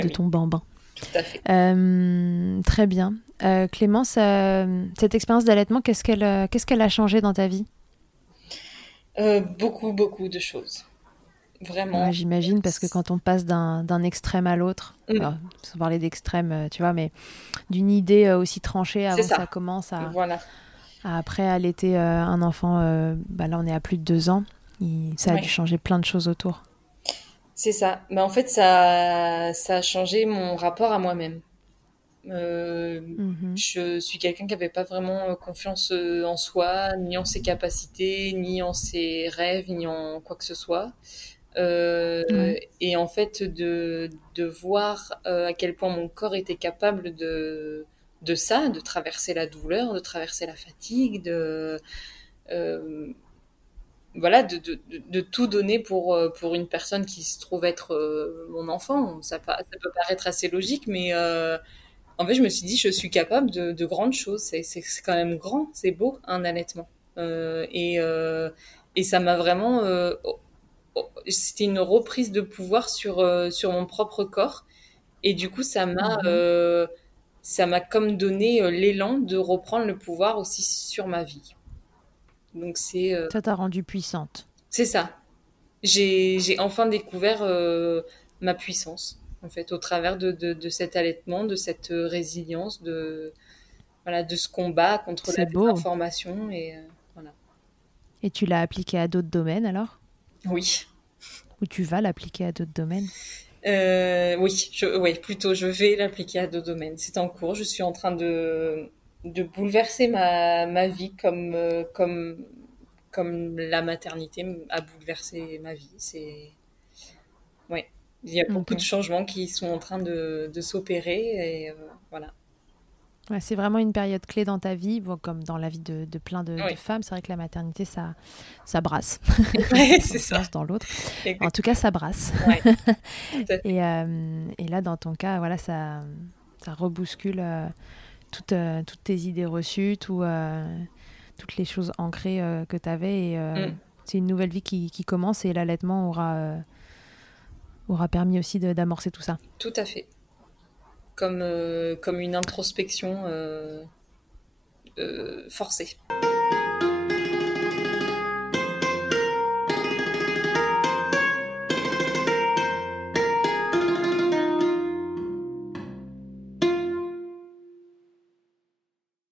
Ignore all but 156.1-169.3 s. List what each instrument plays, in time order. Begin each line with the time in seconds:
Already playing: upright bass C2, qanun G#4 A#4 C5
156.22 qanun A#4
156.50 upright bass F2, qanun G#4
156.81 qanun F4
157.08 upright bass C2, qanun G#4
157.18 qanun G#4
157.25 qanun G#4
157.33 qanun G#4
157.40 qanun G#4
157.47 qanun G#4
157.55 qanun G#4
157.62 upright bass C2, qanun G#4
157.71 qanun G#4
157.78 qanun G#4
157.85 qanun G#4
157.93 qanun G#4
158.01 qanun G#4
158.08 qanun G#4
158.53 upright bass F2, qanun C5
158.82 qanun C5
159.10 upright bass C2, qanun A#4
159.67 upright bass C2, qanun G#4
159.77 qanun G#4
159.84 qanun G#4
159.91 qanun G#4
159.99 qanun G#4
160.06 qanun G#4
160.14 qanun G#4
160.20 qanun G#4
160.28 qanun G#4
160.36 qanun G#4
160.44 qanun G#4
160.54 upright bass F2, qanun A#4
160.84 qanun C5
161.12 upright bass C2, qanun C#5
161.69 upright bass C2, qanun C5
161.77 qanun C5
161.85 qanun C5
161.92 qanun C5
162.00 qanun C5
162.07 qanun C5
162.15 qanun C5
162.27 qanun A#4
162.56 upright bass F2, qanun C5
163.14 upright bass C2, qanun A#4
163.44 qanun G#4
163.72 upright bass C2, qanun F4
163.81 qanun F4
163.88 qanun F4
163.95 qanun F4
164.04 qanun F4
164.12 qanun F4
164.19 qanun F4
164.32 qanun D#4
164.59 upright bass F2, qanun F4
165.17 upright bass C2
165.75 upright bass C2
166.61 upright bass F1, qanun F4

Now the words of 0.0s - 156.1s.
de ton bambin. Tout à fait. Euh, très bien. Clémence, cette expérience d'allaitement, qu'est-ce qu'elle qu'est-ce qu'elle a changé dans ta vie? Beaucoup, beaucoup de choses. Vraiment. J'imagine, parce que quand on passe d'un extrême à l'autre, mm. sans parler d'extrême, euh, tu vois, mais d'une idée euh, aussi tranchée avant que ça commence à, voilà. à après allaiter euh, un enfant, bah là on est à plus de deux ans, ça a dû changer plein de choses autour. C'est ça. Mais en fait, ça, ça a changé mon rapport à moi-même. Mhm. Je suis quelqu'un qui n'avait pas vraiment confiance en soi, ni en ses capacités, ni en ses rêves, ni en quoi que ce soit. Euh, et en fait, de, de voir euh, à quel point mon corps était capable de, de ça, de traverser la douleur, de traverser la fatigue, de, euh, voilà, de, de, de, tout donner pour, pour une personne qui se trouve être mon enfant. Ça, ça, peut paraître assez logique, mais en fait, je me suis dit, je suis capable de, de grandes choses. C'est quand même grand, c'est beau, un allaitement. et, et ça m'a vraiment c'était une reprise de pouvoir sur, euh, sur mon propre corps. Et du coup, ça m'a mhm. euh, ça m'a comme donné euh, l'élan de reprendre le pouvoir aussi sur ma vie. Donc c'est ça t'a rendu puissante. C'est ça. J'ai enfin découvert ma puissance en fait au travers de, de, de, cet allaitement, de cette résilience, de voilà, de ce combat contre la désinformation et voilà. Et tu l'as appliqué à d'autres domaines alors? Oui ou tu vas l'appliquer à d'autres domaines? Euh, oui, je, oui, plutôt, je vais l'appliquer à deux domaines. C'est en cours. Je suis en train de, de bouleverser ma, ma vie comme, euh, comme, comme la maternité a bouleversé ma vie. C'est, ouais, il y a beaucoup de changements qui sont en train de, de s'opérer et euh, voilà. Ouais, c'est vraiment une période clé dans ta vie, bon, comme dans la vie de, de plein de, de femmes. C'est vrai que la maternité, ça, ça brasse. Ouais, c'est ça. dans l'autre. En tout cas, ça brasse. Ouais. et, euh, et, là, dans ton cas, voilà, ça, ça rebouscule euh, toutes, euh, toutes tes idées reçues, tout, euh, toutes les choses ancrées euh, que tu avais. Et mm. c'est une nouvelle vie qui, qui commence et l'allaitement aura, aura permis aussi d'amorcer tout ça. Tout à fait comme, comme une introspection forcée,